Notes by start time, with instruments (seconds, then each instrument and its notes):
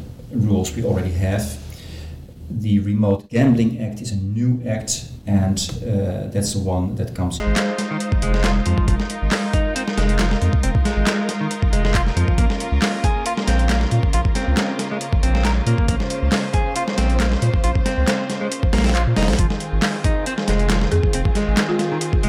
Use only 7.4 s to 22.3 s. Already playing: clean electric guitar G#3, string section G#3 D#4 F4 C5
7.47 sub bass G#1
7.56 snare, clap, closed hi-hat
7.78 snare, closed hi-hat
7.91 clean electric guitar D#3
8.00 closed hi-hat
8.12 kick
8.22 sub bass F1, clean electric guitar G#3, closed hi-hat
8.34 clean electric guitar G#3, snare
8.44 clean electric guitar F4, snare, clap, closed hi-hat
8.66 sub bass F2, clean electric guitar F3, closed hi-hat
8.78 kick
8.88 sub bass F1, clean electric guitar F3, string section A#4, kick, closed hi-hat
9.00 snare
9.10 closed hi-hat
9.22 sub bass G#1
9.32 snare, clap, open hi-hat
9.53 clean electric guitar D#4, kick, closed hi-hat
9.76 clean electric guitar C4, closed hi-hat
9.88 snare
9.98 sub bass F1, clean electric guitar G#3, snare, closed hi-hat
10.09 closed hi-hat
10.19 clean electric guitar F3, snare, clap, closed hi-hat
10.31 snare
10.42 sub bass F2, closed hi-hat
10.53 kick
10.63 sub bass F1, clean electric guitar C4, closed hi-hat
10.75 kick
10.85 clean electric guitar G#3, snare, closed hi-hat
10.97 sub bass G#1
11.07 snare, clap, closed hi-hat
11.29 snare, closed hi-hat
11.41 clean electric guitar D#3
11.51 closed hi-hat
11.62 kick
11.72 sub bass F1, clean electric guitar G#3, closed hi-hat
11.85 clean electric guitar G#3, snare
11.94 clean electric guitar F4, kick, clap, closed hi-hat
12.07 snare
12.16 sub bass F2, clean electric guitar F3, closed hi-hat
12.28 kick
12.38 sub bass A#1, string section C#3 A#3, clean electric guitar A#3, kick, closed hi-hat
12.50 snare
12.60 closed hi-hat
12.72 sub bass C#2
12.82 snare, clap, open hi-hat
13.04 clean electric guitar G#4, kick, closed hi-hat
13.26 clean electric guitar F4, closed hi-hat
13.37 snare
13.48 sub bass A#1, clean electric guitar C4, snare, closed hi-hat
13.59 closed hi-hat
13.69 clean electric guitar A#3, snare, clap, closed hi-hat
13.81 snare
13.91 sub bass A#2, closed hi-hat
14.03 kick
14.13 sub bass A#1, clean electric guitar F4, closed hi-hat
14.25 kick
14.35 clean electric guitar C4, snare, closed hi-hat
14.48 sub bass C#2
14.57 snare, clap, closed hi-hat
14.79 snare, closed hi-hat
14.91 clean electric guitar G#3
15.01 closed hi-hat
15.13 kick
15.23 sub bass A#1, clean electric guitar C4, closed hi-hat
15.35 clean electric guitar C4, snare
15.45 clean electric guitar A#4, snare, clap, closed hi-hat
15.67 sub bass A#2, clean electric guitar A#3, closed hi-hat
15.78 kick
15.88 sub bass A#1, clean electric guitar A#3, string section C5, kick, closed hi-hat
16.00 snare
16.10 closed hi-hat
16.22 sub bass C#2
16.32 snare, clap, open hi-hat
16.53 clean electric guitar G#4, kick, closed hi-hat
16.76 clean electric guitar F4, closed hi-hat
16.88 snare
16.98 sub bass A#1, clean electric guitar C4, snare, closed hi-hat
17.10 closed hi-hat
17.20 clean electric guitar A#3, snare, clap, closed hi-hat
17.32 snare
17.42 sub bass A#2, closed hi-hat
17.54 kick
17.64 sub bass A#1, clean electric guitar F4, closed hi-hat
17.75 kick
17.86 clean electric guitar C4, snare, closed hi-hat
17.98 sub bass C#2
18.08 snare, clap, closed hi-hat
18.30 snare, closed hi-hat
18.41 clean electric guitar G#3
18.52 closed hi-hat
18.63 kick
18.73 sub bass A#1, clean electric guitar A#3, snare, open hi-hat
18.78 snare, open hi-hat
18.84 clean electric guitar C4, snare, open hi-hat
18.89 snare, open hi-hat
18.95 clean electric guitar F4, clap, closed hi-hat
19.07 sub bass A#2
19.16 sub bass F1, clean electric guitar D#4, snare, open hi-hat
19.23 snare, open hi-hat
19.28 sub bass A#1, snare, open hi-hat
19.33 snare, open hi-hat
19.39 sub bass F1, string section D#3 C4 F4 G#4, clean electric guitar F3, kick, closed hi-hat
19.50 snare
19.60 closed hi-hat
19.73 sub bass G#1
19.82 snare, clap, open hi-hat
20.04 clean electric guitar D#4, kick, closed hi-hat
20.26 clean electric guitar C4, closed hi-hat
20.38 snare
20.48 sub bass F1, clean electric guitar G#3, snare, closed hi-hat
20.59 closed hi-hat
20.70 clean electric guitar F3, snare, clap, closed hi-hat
20.81 snare
20.92 sub bass F2, marimba G#4, closed hi-hat
21.03 kick
21.13 sub bass F1, clean electric guitar C4, closed hi-hat
21.25 kick
21.35 clean electric guitar G#3, snare, closed hi-hat
21.48 sub bass G#1
21.57 snare, clap, closed hi-hat
21.69 marimba F4
21.79 marimba F4, snare, closed hi-hat
21.92 clean electric guitar D#3
22.01 closed hi-hat
22.13 kick
22.23 sub bass F1, clean electric guitar G#3, closed hi-hat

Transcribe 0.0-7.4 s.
rules we already have. The Remote Gambling Act is a new act, and uh, that's the one that comes